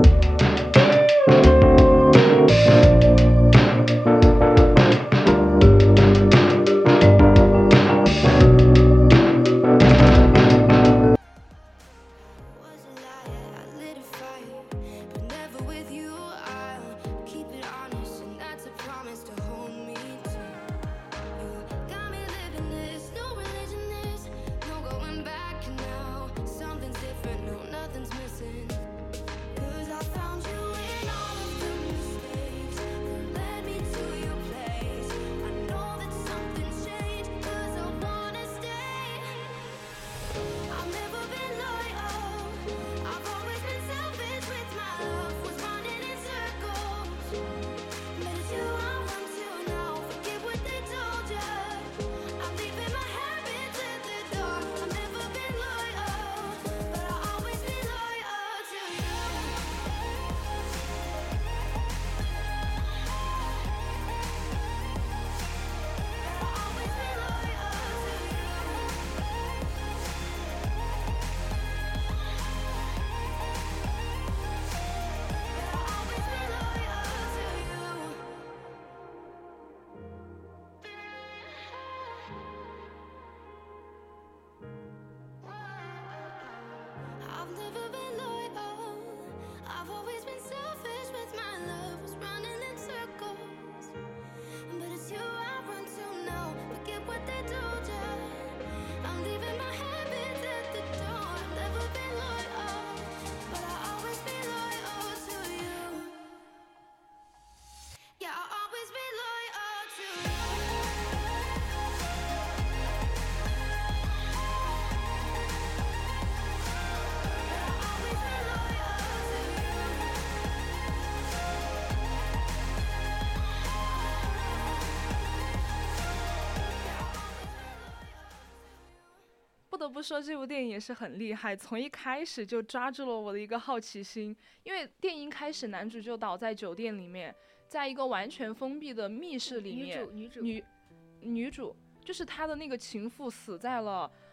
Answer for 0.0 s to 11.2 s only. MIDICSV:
0, 0, Header, 1, 7, 480
1, 0, Start_track
1, 0, Tempo, 697674
1, 25, Time_signature, 4, 2, 24, 8
1, 7677, End_track
2, 0, Start_track
2, 0, Title_t, "Synth texture"
2, 0, Program_c, 0, 99
2, 0, Note_on_c, 0, 74, 82
2, 7677, Note_off_c, 0, 74, 0
2, 7677, End_track
3, 0, Start_track
3, 0, Title_t, "Clean electric guitar"
3, 0, Program_c, 1, 27
3, 521, Note_on_c, 1, 74, 110
3, 851, Note_off_c, 1, 74, 0
3, 851, Note_on_c, 1, 72, 110
3, 966, Note_off_c, 1, 72, 0
3, 1002, Note_on_c, 1, 72, 103
3, 1477, Note_off_c, 1, 72, 0
3, 1480, Note_on_c, 1, 70, 84
3, 1716, Note_off_c, 1, 70, 0
3, 1719, Note_on_c, 1, 74, 86
3, 2404, Note_off_c, 1, 74, 0
3, 7677, End_track
4, 0, Start_track
4, 0, Title_t, "Synth bell"
4, 0, Program_c, 2, 98
4, 3866, Note_on_c, 2, 67, 101
4, 3976, Control_c, 2, 64, 127
4, 4094, Note_off_c, 2, 67, 0
4, 4107, Note_on_c, 2, 67, 75
4, 4225, Note_off_c, 2, 67, 0
4, 4346, Note_on_c, 2, 65, 79
4, 4574, Note_off_c, 2, 65, 0
4, 4585, Note_on_c, 2, 67, 79
4, 4705, Note_off_c, 2, 67, 0
4, 4826, Note_on_c, 2, 74, 104
4, 4939, Note_off_c, 2, 74, 0
4, 4950, Note_on_c, 2, 62, 69
4, 5178, Note_off_c, 2, 62, 0
4, 5190, Note_on_c, 2, 79, 72
4, 5299, Note_off_c, 2, 79, 0
4, 5430, Note_on_c, 2, 79, 105
4, 5539, Note_off_c, 2, 79, 0
4, 5672, Note_on_c, 2, 70, 71
4, 5780, Note_off_c, 2, 70, 0
4, 5784, Note_on_c, 2, 66, 98
4, 5793, Control_c, 2, 64, 0
4, 5911, Control_c, 2, 64, 127
4, 6013, Note_off_c, 2, 66, 0
4, 6026, Note_on_c, 2, 66, 78
4, 6145, Note_off_c, 2, 66, 0
4, 6265, Note_on_c, 2, 64, 77
4, 6494, Note_off_c, 2, 64, 0
4, 6506, Note_on_c, 2, 66, 77
4, 6625, Note_off_c, 2, 66, 0
4, 6747, Note_on_c, 2, 74, 104
4, 6859, Note_off_c, 2, 74, 0
4, 6870, Note_on_c, 2, 62, 75
4, 7098, Note_off_c, 2, 62, 0
4, 7111, Note_on_c, 2, 78, 70
4, 7220, Note_off_c, 2, 78, 0
4, 7352, Note_on_c, 2, 78, 103
4, 7460, Note_off_c, 2, 78, 0
4, 7592, Note_on_c, 2, 69, 73
4, 7677, Note_off_c, 2, 69, 0
4, 7677, End_track
5, 0, Start_track
5, 0, Title_t, "Tine electric piano"
5, 0, Program_c, 3, 4
5, 873, Note_on_c, 3, 50, 78
5, 875, Note_on_c, 3, 57, 73
5, 878, Note_on_c, 3, 60, 73
5, 879, Note_on_c, 3, 66, 89
5, 1082, Note_off_c, 3, 50, 0
5, 1083, Note_off_c, 3, 57, 0
5, 1084, Note_off_c, 3, 60, 0
5, 1085, Note_off_c, 3, 66, 0
5, 1108, Note_on_c, 3, 50, 81
5, 1111, Note_on_c, 3, 57, 72
5, 1115, Note_on_c, 3, 60, 73
5, 1117, Note_on_c, 3, 66, 89
5, 1560, Note_off_c, 3, 50, 0
5, 1561, Note_off_c, 3, 57, 0
5, 1563, Note_off_c, 3, 60, 0
5, 1564, Note_off_c, 3, 66, 0
5, 1592, Note_on_c, 3, 50, 72
5, 1595, Note_on_c, 3, 57, 66
5, 1597, Note_on_c, 3, 60, 64
5, 1599, Note_on_c, 3, 66, 80
5, 1694, Note_off_c, 3, 50, 0
5, 1696, Note_off_c, 3, 57, 0
5, 1697, Note_off_c, 3, 60, 0
5, 1698, Note_off_c, 3, 66, 0
5, 1827, Note_on_c, 3, 46, 84
5, 1831, Note_on_c, 3, 58, 74
5, 1836, Note_on_c, 3, 62, 72
5, 1842, Note_on_c, 3, 72, 88
5, 2759, Note_off_c, 3, 46, 0
5, 2761, Note_off_c, 3, 58, 0
5, 2763, Note_off_c, 3, 62, 0
5, 2766, Note_off_c, 3, 72, 0
5, 2790, Note_on_c, 3, 46, 89
5, 2794, Note_on_c, 3, 58, 80
5, 2797, Note_on_c, 3, 62, 85
5, 2800, Note_on_c, 3, 69, 99
5, 3000, Note_off_c, 3, 46, 0
5, 3002, Note_off_c, 3, 58, 0
5, 3004, Note_off_c, 3, 62, 0
5, 3005, Note_off_c, 3, 69, 0
5, 3030, Note_on_c, 3, 46, 95
5, 3032, Note_on_c, 3, 58, 87
5, 3035, Note_on_c, 3, 62, 91
5, 3038, Note_on_c, 3, 69, 101
5, 3245, Note_off_c, 3, 46, 0
5, 3247, Note_off_c, 3, 58, 0
5, 3248, Note_off_c, 3, 62, 0
5, 3249, Note_off_c, 3, 69, 0
5, 3268, Note_on_c, 3, 46, 73
5, 3272, Note_on_c, 3, 58, 66
5, 3275, Note_on_c, 3, 62, 68
5, 3276, Note_on_c, 3, 72, 81
5, 3373, Note_off_c, 3, 46, 0
5, 3374, Note_off_c, 3, 58, 0
5, 3376, Note_off_c, 3, 62, 0
5, 3376, Note_off_c, 3, 72, 0
5, 3619, Note_on_c, 3, 55, 84
5, 3624, Note_on_c, 3, 62, 75
5, 3630, Note_on_c, 3, 65, 73
5, 3634, Note_on_c, 3, 70, 87
5, 4678, Note_off_c, 3, 55, 0
5, 4680, Note_off_c, 3, 62, 0
5, 4683, Note_off_c, 3, 65, 0
5, 4685, Note_off_c, 3, 70, 0
5, 4708, Note_on_c, 3, 55, 80
5, 4711, Note_on_c, 3, 62, 73
5, 4713, Note_on_c, 3, 65, 74
5, 4717, Note_on_c, 3, 70, 89
5, 4919, Note_off_c, 3, 55, 0
5, 4921, Note_off_c, 3, 62, 0
5, 4922, Note_off_c, 3, 65, 0
5, 4924, Note_off_c, 3, 70, 0
5, 4946, Note_on_c, 3, 55, 82
5, 4949, Note_on_c, 3, 62, 70
5, 4952, Note_on_c, 3, 65, 68
5, 4953, Note_on_c, 3, 70, 92
5, 5398, Note_off_c, 3, 55, 0
5, 5400, Note_off_c, 3, 62, 0
5, 5401, Note_off_c, 3, 65, 0
5, 5402, Note_off_c, 3, 70, 0
5, 5428, Note_on_c, 3, 55, 71
5, 5430, Note_on_c, 3, 62, 66
5, 5432, Note_on_c, 3, 65, 64
5, 5435, Note_on_c, 3, 70, 80
5, 5532, Note_off_c, 3, 55, 0
5, 5533, Note_off_c, 3, 62, 0
5, 5534, Note_off_c, 3, 65, 0
5, 5536, Note_off_c, 3, 70, 0
5, 5663, Note_on_c, 3, 47, 75
5, 5668, Note_on_c, 3, 59, 74
5, 5673, Note_on_c, 3, 62, 70
5, 5677, Note_on_c, 3, 73, 86
5, 6597, Note_off_c, 3, 47, 0
5, 6599, Note_off_c, 3, 59, 0
5, 6602, Note_off_c, 3, 62, 0
5, 6604, Note_off_c, 3, 73, 0
5, 6627, Note_on_c, 3, 47, 93
5, 6629, Note_on_c, 3, 59, 91
5, 6633, Note_on_c, 3, 62, 84
5, 6634, Note_on_c, 3, 69, 98
5, 6839, Note_off_c, 3, 47, 0
5, 6840, Note_off_c, 3, 59, 0
5, 6842, Note_off_c, 3, 62, 0
5, 6843, Note_off_c, 3, 69, 0
5, 6869, Note_on_c, 3, 47, 101
5, 6872, Note_on_c, 3, 59, 85
5, 6873, Note_on_c, 3, 62, 92
5, 6876, Note_on_c, 3, 69, 111
5, 7320, Note_off_c, 3, 47, 0
5, 7321, Note_off_c, 3, 59, 0
5, 7322, Note_off_c, 3, 62, 0
5, 7323, Note_off_c, 3, 69, 0
5, 7350, Note_on_c, 3, 47, 93
5, 7352, Note_on_c, 3, 59, 82
5, 7354, Note_on_c, 3, 62, 86
5, 7358, Note_on_c, 3, 69, 108
5, 7677, Note_off_c, 3, 47, 0
5, 7677, Note_off_c, 3, 59, 0
5, 7677, Note_off_c, 3, 62, 0
5, 7677, Note_off_c, 3, 69, 0
5, 7677, End_track
6, 0, Start_track
6, 0, Title_t, "Upright bass"
6, 0, Program_c, 4, 32
6, 29, Note_on_c, 4, 38, 89
6, 485, Note_off_c, 4, 38, 0
6, 990, Note_on_c, 4, 38, 94
6, 1446, Note_off_c, 4, 38, 0
6, 1708, Note_on_c, 4, 33, 85
6, 1919, Note_off_c, 4, 33, 0
6, 1949, Note_on_c, 4, 34, 89
6, 2405, Note_off_c, 4, 34, 0
6, 3626, Note_on_c, 4, 38, 82
6, 3838, Note_off_c, 4, 38, 0
6, 3866, Note_on_c, 4, 31, 93
6, 4324, Note_off_c, 4, 31, 0
6, 4827, Note_on_c, 4, 31, 95
6, 5284, Note_off_c, 4, 31, 0
6, 5544, Note_on_c, 4, 38, 82
6, 5757, Note_off_c, 4, 38, 0
6, 5786, Note_on_c, 4, 35, 93
6, 6244, Note_off_c, 4, 35, 0
6, 6746, Note_on_c, 4, 35, 92
6, 7087, Note_off_c, 4, 35, 0
6, 7112, Note_on_c, 4, 33, 81
6, 7677, Note_off_c, 4, 33, 0
6, 7677, End_track
7, 0, Start_track
7, 0, Title_t, "Drums"
7, 27, Note_on_c, 9, 36, 106
7, 27, Note_on_c, 9, 42, 84
7, 96, Note_off_c, 9, 36, 0
7, 96, Note_off_c, 9, 42, 0
7, 154, Note_on_c, 9, 42, 42
7, 223, Note_off_c, 9, 42, 0
7, 270, Note_on_c, 9, 42, 61
7, 281, Note_on_c, 9, 38, 47
7, 338, Note_off_c, 9, 42, 0
7, 350, Note_off_c, 9, 38, 0
7, 393, Note_on_c, 9, 42, 44
7, 462, Note_off_c, 9, 42, 0
7, 508, Note_on_c, 9, 42, 85
7, 520, Note_on_c, 9, 38, 114
7, 577, Note_off_c, 9, 42, 0
7, 589, Note_off_c, 9, 38, 0
7, 636, Note_on_c, 9, 42, 43
7, 704, Note_off_c, 9, 42, 0
7, 749, Note_on_c, 9, 42, 70
7, 817, Note_off_c, 9, 42, 0
7, 887, Note_on_c, 9, 38, 39
7, 955, Note_off_c, 9, 38, 0
7, 988, Note_on_c, 9, 42, 83
7, 1057, Note_off_c, 9, 42, 0
7, 1114, Note_on_c, 9, 36, 95
7, 1183, Note_off_c, 9, 36, 0
7, 1227, Note_on_c, 9, 42, 70
7, 1228, Note_on_c, 9, 36, 93
7, 1296, Note_off_c, 9, 36, 0
7, 1296, Note_off_c, 9, 42, 0
7, 1468, Note_on_c, 9, 42, 84
7, 1480, Note_on_c, 9, 38, 121
7, 1537, Note_off_c, 9, 42, 0
7, 1549, Note_off_c, 9, 38, 0
7, 1709, Note_on_c, 9, 46, 76
7, 1778, Note_off_c, 9, 46, 0
7, 1845, Note_on_c, 9, 38, 42
7, 1914, Note_off_c, 9, 38, 0
7, 1947, Note_on_c, 9, 36, 102
7, 1949, Note_on_c, 9, 42, 85
7, 2016, Note_off_c, 9, 36, 0
7, 2018, Note_off_c, 9, 42, 0
7, 2075, Note_on_c, 9, 42, 44
7, 2143, Note_off_c, 9, 42, 0
7, 2187, Note_on_c, 9, 42, 67
7, 2256, Note_off_c, 9, 42, 0
7, 2427, Note_on_c, 9, 42, 83
7, 2439, Note_on_c, 9, 38, 107
7, 2496, Note_off_c, 9, 42, 0
7, 2508, Note_off_c, 9, 38, 0
7, 2667, Note_on_c, 9, 42, 70
7, 2736, Note_off_c, 9, 42, 0
7, 2906, Note_on_c, 9, 36, 114
7, 2906, Note_on_c, 9, 42, 85
7, 2975, Note_off_c, 9, 36, 0
7, 2975, Note_off_c, 9, 42, 0
7, 3145, Note_on_c, 9, 36, 93
7, 3146, Note_on_c, 9, 42, 66
7, 3214, Note_off_c, 9, 36, 0
7, 3215, Note_off_c, 9, 42, 0
7, 3282, Note_on_c, 9, 38, 116
7, 3351, Note_off_c, 9, 38, 0
7, 3385, Note_on_c, 9, 42, 83
7, 3453, Note_off_c, 9, 42, 0
7, 3524, Note_on_c, 9, 38, 54
7, 3593, Note_off_c, 9, 38, 0
7, 3625, Note_on_c, 9, 42, 65
7, 3694, Note_off_c, 9, 42, 0
7, 3862, Note_on_c, 9, 42, 80
7, 3864, Note_on_c, 9, 36, 108
7, 3931, Note_off_c, 9, 42, 0
7, 3933, Note_off_c, 9, 36, 0
7, 3991, Note_on_c, 9, 42, 43
7, 4060, Note_off_c, 9, 42, 0
7, 4105, Note_on_c, 9, 42, 71
7, 4117, Note_on_c, 9, 38, 46
7, 4174, Note_off_c, 9, 42, 0
7, 4186, Note_off_c, 9, 38, 0
7, 4231, Note_on_c, 9, 42, 46
7, 4299, Note_off_c, 9, 42, 0
7, 4345, Note_on_c, 9, 42, 85
7, 4357, Note_on_c, 9, 38, 115
7, 4414, Note_off_c, 9, 42, 0
7, 4426, Note_off_c, 9, 38, 0
7, 4473, Note_on_c, 9, 42, 42
7, 4541, Note_off_c, 9, 42, 0
7, 4586, Note_on_c, 9, 42, 68
7, 4655, Note_off_c, 9, 42, 0
7, 4723, Note_on_c, 9, 38, 39
7, 4792, Note_off_c, 9, 38, 0
7, 4825, Note_on_c, 9, 42, 84
7, 4894, Note_off_c, 9, 42, 0
7, 4950, Note_on_c, 9, 36, 87
7, 5019, Note_off_c, 9, 36, 0
7, 5064, Note_on_c, 9, 36, 95
7, 5064, Note_on_c, 9, 42, 68
7, 5133, Note_off_c, 9, 36, 0
7, 5133, Note_off_c, 9, 42, 0
7, 5304, Note_on_c, 9, 42, 86
7, 5316, Note_on_c, 9, 38, 121
7, 5373, Note_off_c, 9, 42, 0
7, 5384, Note_off_c, 9, 38, 0
7, 5546, Note_on_c, 9, 46, 71
7, 5615, Note_off_c, 9, 46, 0
7, 5682, Note_on_c, 9, 38, 43
7, 5751, Note_off_c, 9, 38, 0
7, 5784, Note_on_c, 9, 42, 82
7, 5785, Note_on_c, 9, 36, 111
7, 5853, Note_off_c, 9, 36, 0
7, 5853, Note_off_c, 9, 42, 0
7, 5910, Note_on_c, 9, 42, 44
7, 5979, Note_off_c, 9, 42, 0
7, 6024, Note_on_c, 9, 42, 64
7, 6093, Note_off_c, 9, 42, 0
7, 6264, Note_on_c, 9, 42, 83
7, 6276, Note_on_c, 9, 38, 105
7, 6333, Note_off_c, 9, 42, 0
7, 6345, Note_off_c, 9, 38, 0
7, 6505, Note_on_c, 9, 42, 66
7, 6574, Note_off_c, 9, 42, 0
7, 6744, Note_on_c, 9, 42, 68
7, 6756, Note_on_c, 9, 38, 82
7, 6807, Note_off_c, 9, 42, 0
7, 6807, Note_on_c, 9, 42, 65
7, 6819, Note_off_c, 9, 38, 0
7, 6819, Note_on_c, 9, 38, 90
7, 6870, Note_off_c, 9, 42, 0
7, 6870, Note_on_c, 9, 42, 64
7, 6881, Note_off_c, 9, 38, 0
7, 6881, Note_on_c, 9, 38, 87
7, 6927, Note_off_c, 9, 42, 0
7, 6927, Note_on_c, 9, 42, 66
7, 6939, Note_off_c, 9, 38, 0
7, 6939, Note_on_c, 9, 38, 83
7, 6984, Note_off_c, 9, 42, 0
7, 6984, Note_on_c, 9, 42, 74
7, 6985, Note_on_c, 9, 36, 93
7, 7008, Note_off_c, 9, 38, 0
7, 7053, Note_off_c, 9, 42, 0
7, 7054, Note_off_c, 9, 36, 0
7, 7124, Note_on_c, 9, 38, 123
7, 7193, Note_off_c, 9, 38, 0
7, 7225, Note_on_c, 9, 42, 86
7, 7294, Note_off_c, 9, 42, 0
7, 7362, Note_on_c, 9, 38, 54
7, 7431, Note_off_c, 9, 38, 0
7, 7464, Note_on_c, 9, 42, 67
7, 7533, Note_off_c, 9, 42, 0
7, 7677, End_track
0, 0, End_of_file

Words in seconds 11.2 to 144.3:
说这部电影也是很厉害，从一开始就抓住了我的一个好奇心。因为电影开始，男主就倒在酒店里面，在一个完全封闭的密室里面，女主女主女女主就是他的那个情妇死在了。